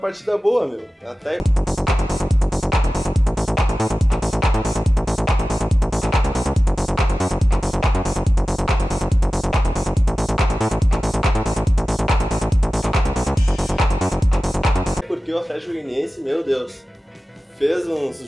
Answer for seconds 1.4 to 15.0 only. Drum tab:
CC |----------------|----------------|----------------|----------------|
HH |xxoxxxoxxxoxxxox|xxoxxxoxxxoxxxox|xxoxxxoxxxoxxxox|xxoxxxoxxxoxxxox|
CP |----x-------x---|----x----x--x---|----x------xx---|----x----x--x---|
BD |o---o---o---o---|o---o---o---o---|o---o---o---o---|o---o---o---o---|

CC |----------------|----------------|----------------|x---------------|
HH |xxoxxxoxxxoxxxox|xxoxxxoxxxoxxxox|xxoxxxoxxxoxxxox|xxoxxxoxxxoxxxox|
CP |----x-------x---|----x----x--x---|----x------xx---|----x----x--x---|
BD |o---o---o---o---|o---o---o---o---|o---o---o---o---|o---o---o---o---|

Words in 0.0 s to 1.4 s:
partida boa, meu. Até